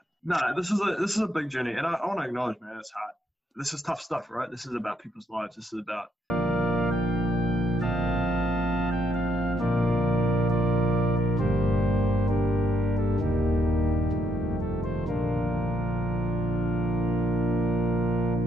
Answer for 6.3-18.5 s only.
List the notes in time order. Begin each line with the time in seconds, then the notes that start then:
Already playing: A#1 A#2 D3 F3 A#3 A#4 D5 F5
6.91 G5
7.81 A1 A2 F3 C4 D#5 F5 A5
8.92 G5
9.14 F5
9.60 A#1 A#2 D3 F3 A#3 F4 A#4 D5
10.50 F4 A#4 D5
11.17 A#4
11.39 G1 G2 D3 G3 A#3 G4 C5
12.28 D4 G4 A#4
12.97 A4
13.20 D#1 D#2 D#3 G3 A#3 D#4 G4
14.12 F1 F2 D#3 F3 A3
14.61 A4
14.84 C5
15.08 A#1 A#2 D3 F3 A#3 D4 F4 A#4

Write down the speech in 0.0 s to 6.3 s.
No, this is a this is a big journey, and I, I want to acknowledge, man, it's hard. This is tough stuff, right? This is about people's lives. This is about